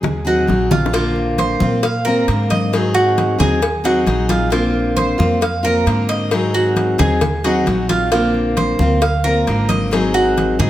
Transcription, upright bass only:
Already playing: D#2
0.48 A#1
1.61 A#2
2.28 G#2
3.39 D#2
4.06 A#1
5.19 F2
5.86 G#2
6.99 D#2
7.66 A#1
8.79 D2
9.47 G#1
10.59 G#2

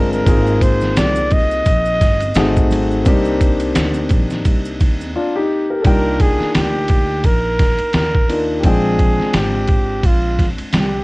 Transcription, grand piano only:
Already playing: G#3 C4 D4 F4 G#4
0.25 A#3 C4 D#4 F4 G#4
2.36 A3 C4 D#4 F#4 G#4
3.05 A#3 C4 D4 D#4 G4
5.16 D4 F4
5.36 D#4 G4
5.70 G4 A#4
5.84 A#3 D4 D#4 F4 G5
8.29 A#3 D4 D#4 F4 A#4
8.63 G#3 C4 D4 F4 G5

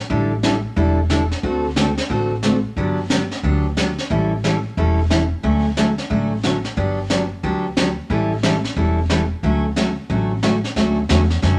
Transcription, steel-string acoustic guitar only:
0.10 D3 G3 D4 E4 A4
0.43 D3 G3 D4 E4 A4
0.76 D3 G3 D4 E4 A4
1.10 D3 G3 D4 E4 A4
1.43 D3 A3 C4 F#4 A4
1.76 D3 A3 C4 F#4 A4
2.10 D3 A3 C4 F#4 A4
2.44 D3 A3 C4 F#4 A4
2.77 D3 F#3 B3 D4 G4
3.10 D3 F#3 B3 D4 G4
3.43 D3 F#3 B3 D4 G4
3.77 D3 F#3 B3 D4 G4
4.10 E3 G3 C#4 E4 A4
4.44 E3 G3 C#4 E4 A4
4.78 E3 G3 C#4 E4 A4
5.10 E3 G3 C#4 E4 A4
5.43 D3 F#3 A3 C#4 F#4
5.77 D3 F#3 A3 C#4 F#4
6.10 D3 F#3 A3 C#4 F#4
6.44 D3 F#3 A3 C#4 F#4
6.77 D3 F#3 B3 D4 G4
7.10 D3 F#3 B3 D4 G4
7.43 D3 F#3 B3 D4 G4
7.77 D3 F#3 B3 D4 G4
8.10 E3 G3 C#4 E4 A4
8.43 E3 G3 C#4 E4 A4
8.76 E3 G3 C#4 E4 A4
9.10 E3 G3 C#4 E4 A4
9.43 D3 F#3 A3 C#4 F#4
9.77 D3 F#3 A3 C#4 F#4
10.10 D3 F#3 A3 C#4 F#4
10.43 D3 F#3 A3 C#4 F#4
10.76 D3 F#3 A3 C#4 F#4
11.09 D3 F#3 A3 C#4 F#4
11.42 D3 F#3 A3 C#4 F#4

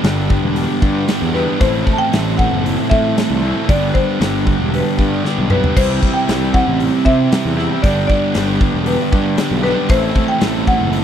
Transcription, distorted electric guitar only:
0.03 G2 D3 G3 B3 D4
0.81 G3 B3 D4
1.07 D3 G3 B3 D4
1.33 G3 B3 D4
1.59 A2 E3 A3 C4 E4
1.86 A3 C4 E4
2.11 A2 E3 A3 C4 E4
2.90 A3 C4 E4
3.17 E3 A3 C4 E4
3.42 A3 C4 E4
3.68 G2 D3 G3 B3 D4
3.94 G3 B3 D4
4.21 G2 D3 G3 B3 D4
4.98 G3 B3 D4
5.24 D3 G3 B3 D4
5.50 G3 B3 D4
5.76 C3 G3 C4 E4
6.02 G3 C4 E4
6.28 C3 G3 C4 E4
7.06 G3 C4 E4
7.32 C3 G3 C4 E4
7.57 G3 C4 E4
7.83 G2 D3 G3 B3 D4
8.09 G3 B3 D4
8.36 G2 D3 G3 B3 D4
9.12 G3 B3 D4
9.38 D3 G3 B3 D4
9.64 G3 B3 D4
9.90 A2 E3 A3 C4 E4
10.15 A3 C4 E4
10.41 A2 E3 A3 C4 E4

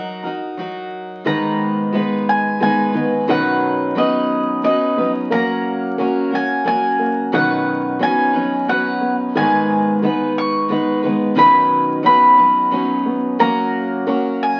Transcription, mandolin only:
Already playing: D#5
1.27 A#5
2.29 G#5
2.63 G#5
3.30 F#5
3.98 D#5
4.64 D#5
5.32 A#5
6.35 G#5
6.67 G#5
7.35 F#5
8.03 G#5
8.69 F#5
9.37 G#5
10.38 C#6
11.39 B5
12.06 B5
13.40 A#5
14.43 G#5

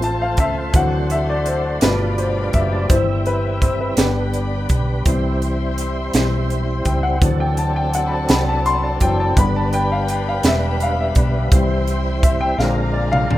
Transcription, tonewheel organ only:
Already playing: A3 C4 F4 C5
0.74 A3 D4 F#4
1.81 G3 F4 D5
2.89 C4 E4 E5
3.96 B3 D4 B4
5.06 C4 E4 C5
7.22 F#3 C4 D4 A4
9.37 G3 B3 B4
11.52 C4 E4 C5
12.59 G#3 D4 F4 A#4

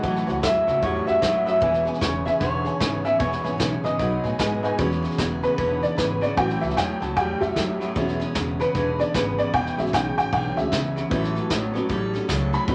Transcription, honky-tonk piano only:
0.02 C#5 E5 A5
0.27 C#5 E5 F#5
0.42 C#5 E5 A5
0.67 C#5 E5 A5
0.82 C#5 E5 F#5
1.06 C#5 E5 F#5
1.21 C#5 E5 F#5
1.46 C#5 E5 A5
1.60 B4 E5 G#5
1.86 B4 E5 G#5
2.01 B4 E5 G#5
2.26 B4 E5 G#5
2.41 B4 E5 F#5
2.65 B4 E5 G#5
2.79 B4 E5 G#5
3.04 B4 E5 G#5
3.19 B4 E5 G#5
3.44 B4 E5 G#5
3.59 B4 E5
3.84 B4 E5 G#5
4.00 B4 D#5 F#5
4.23 B4 D#5 G#5
4.38 B4 D#5 G#5
4.63 B4 D#5 G#5
4.78 F#3 G#3 C#4
5.43 B4
5.83 D5
5.97 B4
6.22 D5
6.36 F#3 B3 C#4 G5
6.61 E5
6.77 G5
7.02 A5
7.17 G5
7.41 G4 E5
7.95 F#3 G#3 C#4
8.61 B4
9.00 D5
9.15 B4
9.38 D5
9.54 G5
9.78 F#3 G#3 C#4 E5
9.94 G5
10.18 G5
10.33 G5
10.56 F#3 G#3 C#4 E5
11.10 F#3 B3 C#4
11.74 F#3 B3 C#4
12.54 B5
12.68 F#3 B3 C#4

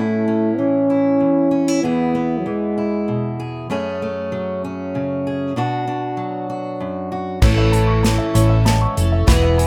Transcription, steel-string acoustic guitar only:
Already playing: A2 C#4 E4
0.28 C#4
0.59 E3
0.90 E4
1.20 E2
1.51 C#4
1.68 E4
1.83 E2 B3 E4 G#4
2.15 B3
2.46 E3
2.78 E4
3.08 B2
3.40 G#4
3.70 F#2 A3 C#4 G#4
4.02 A3
4.32 F#3
4.64 C#4
4.95 C#3
5.27 G#4
5.56 B2 D4 F#4
5.87 D4
6.17 F#3
6.50 F#4
6.80 F#2
7.12 F#4
7.42 A2 E4
7.74 E4
8.03 E3
8.34 A2
8.64 G#2
9.26 E2 E3 B3 E4 G#4
9.58 E4

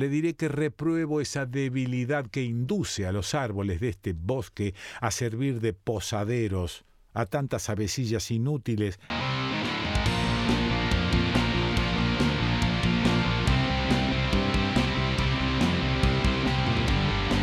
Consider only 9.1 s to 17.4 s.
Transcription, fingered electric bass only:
10.06 A#1
10.27 A#1
10.48 A#1
10.70 A#1
10.92 F2
11.13 F2
11.34 A#1
11.55 A#1
11.77 A#1
11.98 A#1
12.19 D2
12.41 A#1
12.62 A#1
12.83 A#1
13.04 A#1
13.26 A#1
13.47 C2
13.70 C2
13.90 C2
14.12 C2
14.33 G2
14.54 G2
14.75 C2
14.97 C2
15.19 C2
15.40 C2
15.61 F2
15.82 C2
16.03 C2
16.24 C2
16.46 C2
16.68 A#2
16.88 G1
17.11 G1
17.32 G1

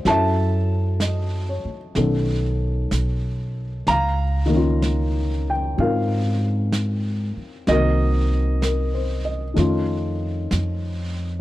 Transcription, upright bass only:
0.05 F#2
1.65 muted upright bass stroke
1.96 B1
2.92 B1
3.88 C#2
5.78 G#2
7.37 muted upright bass stroke
7.68 C2
9.57 F2
10.52 F2

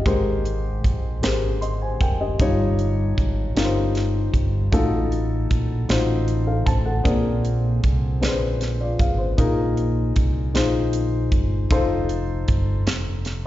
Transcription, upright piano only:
Already playing: D#5
0.06 G#2 G4 G#4 A#4 C5
1.23 G4 G#4 A#4 C5
1.61 D#5 C6
1.82 C5 G#5
2.01 A#4 G5
2.21 G4 D#5
2.40 G2 D#4 F4 G4 C#5
3.57 D#4 F4 G4 A#4
3.64 C5
4.72 A2 D#4 F4 F#4 A4
5.89 D#4 F4 F#4 C5
6.47 A4 F5
6.66 C5 A5
6.85 A4 F#5
7.04 A#2 C4 D4 G#4 A#4
8.21 C4 D4 G#4 B4
8.28 C5
8.81 F4 D5
9.00 G#4 F5
9.18 C5
9.38 A#2 D#4 F4 G#4 A#4
10.54 D#4 F4 G#4 C5
11.70 D#4 F4 A4 C5

